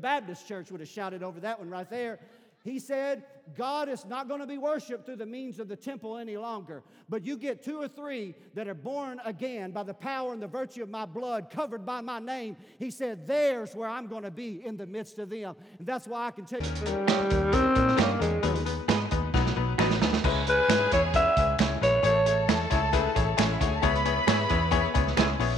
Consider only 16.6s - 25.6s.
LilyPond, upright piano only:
\new Staff \with { instrumentName = "Upright piano" } { \time 4/4 \key cis \minor \tempo 4 = 134 << { r1 | r4. dis''8 fis''4 fis''8 gis''8 | r1 | r1 |
r1 | } \\ { <g cis' dis' ais'>8 <g cis' dis' ais'>8 <g cis' dis' g'>8 <g cis' dis' ais'>8 <g cis' dis' ais'>8 <g cis' dis' ais'>8 <g cis' dis' ais'>8 <g cis' dis' ais'>8 | <gis b dis' b'>8 <gis b dis' b'>8 <gis b dis' b'>8 <gis b dis' b'>8 <fis b dis' b'>8 <fis b dis' b'>8 <fis b dis' b'>8 <fis b dis' b'>8 | <gis cis' e' b'>8 <gis cis' e' b'>8 <gis cis' e' b'>8 <gis cis' e' b'>8 <gis cis' e' b'>8 <gis cis' e' b'>8 <gis cis' e' cis''>8 <gis cis' e' b'>8 | <a e' gis' cis''>8 <a e' gis' cis''>8 <a e' gis' cis''>8 <a e' gis' cis''>8 <a e' gis' b'>8 <a e' gis' cis''>8 <a e' gis' cis''>8 <a e' gis' cis''>8 |
<b e' gis' cis''>8 <b e' gis' cis''>8 <b e' gis' cis''>8 <b e' gis' cis''>8 <b e' gis' cis''>8 <b e' gis' cis''>8 <b e' gis' cis''>8 <b e' gis' cis''>8 | } >> }